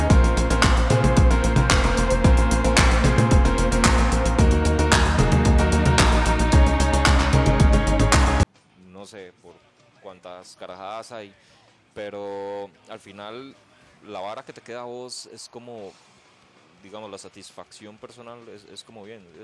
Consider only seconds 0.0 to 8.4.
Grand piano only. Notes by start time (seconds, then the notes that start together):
0.10 C4 C#4 F4 A#4
0.50 C4 C#4 F4 A#4
0.90 C4 C#4 F4 G#4
1.31 C4 C#4 F4 A#4
1.57 C4 C#4 F4 A#4
1.84 C4 C#4 F4 A#4
2.24 C4 C#4 F4 A#4
2.64 C4 C#4 F4 A#4
3.04 C4 C#4 F4 G#4
3.45 C4 C#4 F4 A#4
3.72 C4 C#4 F4 A#4
3.98 C4 C#4 F4 A#4
4.38 A#3 D#4 F#4 A#4
4.79 A#3 D#4 F#4 A#4
5.19 A#3 D#4 F#4 G#4
5.59 A#3 D#4 F#4 A#4
5.86 A#3 D#4 F#4 A#4
6.12 A#3 D#4 F#4 A#4
6.53 C#4 D#4 G#4 C#5
6.93 C#4 D#4 G#4 C#5
7.33 C#4 D#4 G#4 A#4
7.73 C#4 D#4 G#4 C#5
8.00 C#4 D#4 G#4 C#5
8.27 C#4 D#4 G#4 C#5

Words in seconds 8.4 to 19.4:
no sé por cuántas carajadas hay, pero al final la vara que te queda a vos es como, digamos, la satisfacción personal es, es como bien,